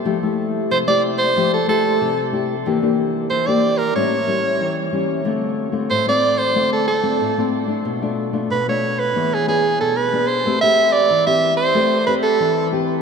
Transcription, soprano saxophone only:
\new Staff \with { instrumentName = "Soprano saxophone" } { \time 4/4 \key a \minor \tempo 4 = 92 r4 c''16 d''8 c''8 a'16 a'4 r8 | r4 c''16 d''8 bes'16 cis''4. r8 | r4 c''16 d''8 c''8 a'16 a'4 r8 | r4 b'16 cis''8 b'8 gis'16 gis'8 a'16 b'8 c''16~ |
c''16 e''8 d''8 e''8 c''8. b'16 a'8. r8 | }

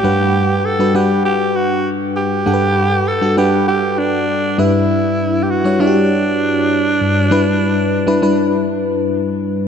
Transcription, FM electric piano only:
<<
  \new Staff \with { instrumentName = "FM electric piano" } { \time 4/4 \key e \dorian \tempo 4 = 99 <g d' b' fis''>8. r8 <g d' fis' b'>16 <g d' b' fis''>4~ <g d' b' fis''>16 r4 r16 | <g d' a' b' fis''>8. r8 <g d' fis' a'>16 <g d' b' fis''>4~ <g d' b' fis''>16 r8. <g d' e' b'>8~ | <g d' e' b'>4 r16 <g d' e' cis''>16 <g d' e' fis' g'>4~ <g d' e' fis' g'>16 r4 r16 | <g d' e' b'>8. r8 <g d' e' b'>16 <g d' e' b'>4~ <g d' e' b'>16 r4 r16 | }
  \new Staff \with { instrumentName = "FM electric piano" } { \clef bass \time 4/4 \key e \dorian g,1 | g,2.~ g,8 g,8~ | g,2.~ g,8 g,8~ | g,2.~ g,8 r8 | }
>>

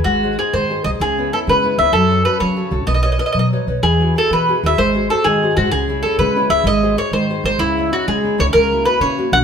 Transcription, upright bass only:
\new Staff \with { instrumentName = "Upright bass" } { \clef bass \time 6/8 \key gis \phrygian \tempo 4. = 127 gis,,4. gis,4 bis,,8 | cis,4. cis4 cis,8 | fis,4. fis4 c,8 | b,,4. b,4 b,,8 |
e,4. e4 dis,8 | gis,,4. gis,4 gis,8 | cis,4. cis4 cis,8 | gis,,4. gis,4 gis,,8 |
cis,4. cis4 cis,8 | cis,4. cis4 ais,,8 | }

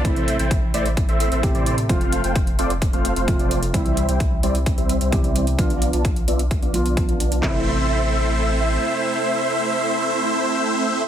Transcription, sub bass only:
\new Staff \with { instrumentName = "Sub bass" } { \clef bass \time 4/4 \key a \minor \tempo 4 = 130 a,,8. a,,8. a,,8. a,,8 a,,8 a,8. | f,,8. f,,8. f,,8. f,,8 f,,8 f,,8. | c,8. c,8. c,8. c,8 c,8 c,8. | b,,8. b,,8. b,,8. b,,16 b,,8. b,,16 b,,8 |
a,,2. r4 | r1 | }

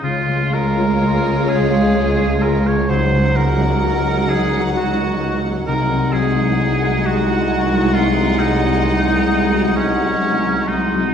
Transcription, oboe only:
\new Staff \with { instrumentName = "Oboe" } { \time 12/8 \key des \major \tempo 4. = 43 f'8 bes'4 aes'4 bes'16 des''16 c''8 bes'4 aes'8 ges'8. r16 | bes'8 aes'4 ges'4 f'8 ees'4. des'4 ees'8 | }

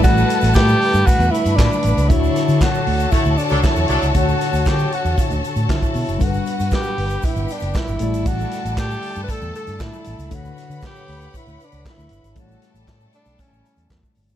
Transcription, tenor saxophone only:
\new Staff \with { instrumentName = "Tenor saxophone" } { \time 4/4 \key d \major \tempo 4 = 117 fis'4 g'4 fis'8 e'8 d'4 | e'4 fis'4 e'8 d'8 e'4 | fis'4 g'8 fis'4 r8 e'4 | fis'4 g'4 e'8 d'8 e'4 |
fis'4 g'8.~ g'32 b'32 a'8 a'8 e'4 | fis'4 g'4 e'8 d'8 e'4 | fis'8. r8. d'8 cis'4 r4 | }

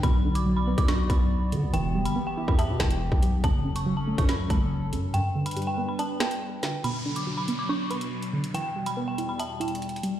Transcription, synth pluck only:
\new Staff \with { instrumentName = "Synth pluck" } { \clef bass \time 4/4 \key b \minor \tempo 4 = 141 b,8 d8 fis8 b8 d'8 b4 d8 | e8 g8 b8 e'8 e''8 e'4 g8 | fis,8 cis8 fis8 a8 cis'8 a4 cis8 | g,8 d8 g8 b8 d'8 b4 d8 |
b,8 d8 fis8 b8 d'8 b4 d8 | e8 g8 b8 e'8 e''8 e'4 g8 | }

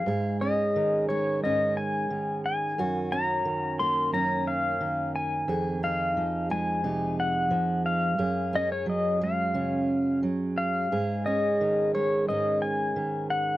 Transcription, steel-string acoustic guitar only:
\new Staff \with { instrumentName = "Steel-string acoustic guitar" } { \clef bass \time 4/4 \key aes \mixolydian \tempo 4 = 88 << { <aes aes'>8 des'4 aes8 des'2 | ges'8 des'4 bes8 des'2 | aes'8 ees'4 aes8 ees'2 | aes'8 des'4 aes8 des'2 |
aes'8 des'4 aes8 des'2 | } \\ { aes,4 ees4 aes,4 ees4 | ges,4 ees4 ges,4 ees4 | f,4 f4 c4 f4 | ges,4 ges4 des4 ges4 |
aes,4 ees4 aes,4 ees4 | } >> }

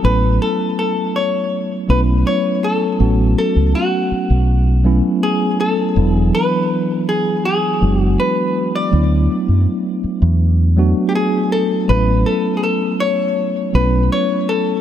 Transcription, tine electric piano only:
\new Staff \with { instrumentName = "Tine electric piano" } { \time 4/4 \key a \major \tempo 4 = 81 <fis a b cis' e'>2 r8 <fis a b cis' e'>4. | <fis a b cis' fis'>2 r8 <fis a b cis' e'>4. | <e fis b d' e'>2 r8 <fis gis b d' fis'>4. | <fis a b d' e'>2 r8 <fis a b d' fis'>4. |
<fis a b cis' e'>2 r8 <fis a b cis' e'>4. | }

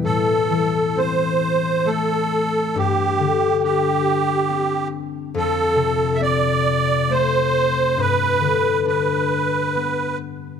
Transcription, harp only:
\new Staff \with { instrumentName = "Harp" } { \clef bass \time 3/4 \key a \minor \tempo 4 = 68 a,8 e8 c'4 a4 | g,8 d8 d'4 c'4 | f,8 c8 c'4 a4 | g,8 d8 d'4 b4 | }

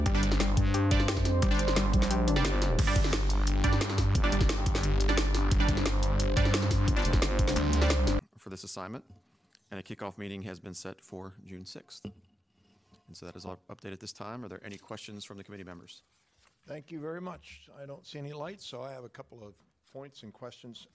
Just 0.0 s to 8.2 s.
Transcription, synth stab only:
\new Staff \with { instrumentName = "Synth stab" } { \time 4/4 \key c \minor \tempo 4 = 176 <g d' d''>16 <g d' d''>16 r2 <g d' d''>16 r4 r16 | r16 <g d' d''>16 r2 r16 <g d' d''>4~ <g d' d''>16 | r16 <g d' d''>16 r2 <g d' d''>16 r4 r16 | r16 <g d' d''>16 r2 r16 <g d' d''>4~ <g d' d''>16~ |
<g d' d''>16 <g d' d''>16 r2 <g d' d''>16 r4 r16 | r16 <g d' d''>16 r2 r16 <g d' d''>16 r4 | }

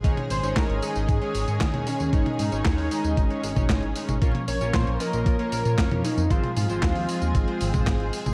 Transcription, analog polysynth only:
\new Staff \with { instrumentName = "Analog polysynth" } { \time 4/4 \key aes \mixolydian \tempo 4 = 115 <aes des' ees' des''>16 r8 <aes des' ees' des''>8. <aes des' ees' ees''>8. <aes des' ees' des''>8 <aes des' ees' des''>8 <aes des' ees' des''>8 r16 | <aes des' ees' des''>16 r8 <aes des' ees' des''>8. <aes des' ees' ees''>8. <aes des' ees' des''>8 <aes des' ees' des''>8 r16 <aes des' ees' des''>16 r16 | <bes des' f' des''>16 r8 <bes des' f' des''>8. <bes des' f' ees''>8. <bes des' f' des''>8 <bes des' f' des''>8 <bes des' f' des''>8 r16 | <aes c' f' c''>16 r8 <aes c' f' c''>8. <aes c' f' ees''>8. <aes c' f' c''>8 <aes c' f' c''>8 <aes c' f' c''>8 r16 | }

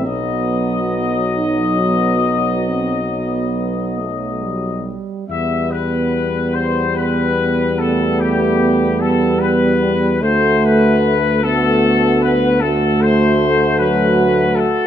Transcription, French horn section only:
\new Staff \with { instrumentName = "French horn section" } { \time 12/8 \key e \minor \tempo 4. = 48 b4. dis'8 b4 c'8 b4 a8 g4 | b1. | fis'4. fis'4. fis'2. | }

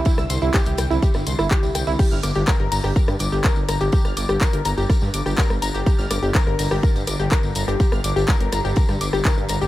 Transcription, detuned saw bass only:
\new Staff \with { instrumentName = "Detuned saw bass" } { \clef bass \time 4/4 \key g \dorian \tempo 4 = 124 r16 c,16 c,16 c,16 r16 c,16 c,16 c,16 r16 g,,16 c,16 g,,16 r16 c,16 c,16 c,16 | r16 g,,16 g,,16 g,,16 r16 g,,16 g,,16 g,,16 r16 g,16 g,,16 g,,16 r16 g,,16 g,,16 g,,16 | r16 g,,16 g,,16 g,,16 r16 g,,16 g,,16 g,,16 r16 g,16 g,,16 g,,16 r16 g,,16 g,,16 g,,16 | r16 g,,16 g,,16 g,,16 r16 g,,16 g,,16 g,,16 r16 g,16 g,,16 g,,16 r16 g,,16 g,,16 g,,16 |
r16 g,,16 g,,16 g,,16 r16 g,,16 g,,16 g,,16 r16 g,16 g,,16 g,,16 r16 g,16 g,,16 g,,16 | }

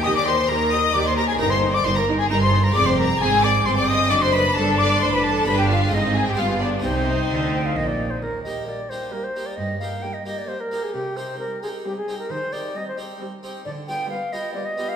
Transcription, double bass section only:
\new Staff \with { instrumentName = "Double bass section" } { \clef bass \time 3/4 \key c \minor \tempo 4 = 133 ees,4 ees,4 ees,4 | g,,4 g,,4 g,,4 | f,,4 aes,,4 g,,4 | fis,,4 g,,4 a,,4 |
g,,4 aes,,4 g,,4 | c,4 d,4 bes,,4 | \key ees \major r2. | r2. |
r2. | r2. | \key g \phrygian r2. | }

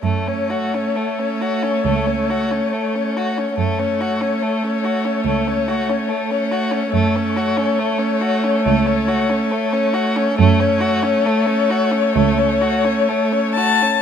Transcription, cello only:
\new Staff \with { instrumentName = "Cello" } { \clef bass \time 4/4 \key fis \minor \tempo 4 = 69 fis,4 r4 cis,4 r4 | fis,4 r4 cis,4 r4 | fis,4 r4 cis,4 r4 | fis,4 r4 cis,4 r4 | }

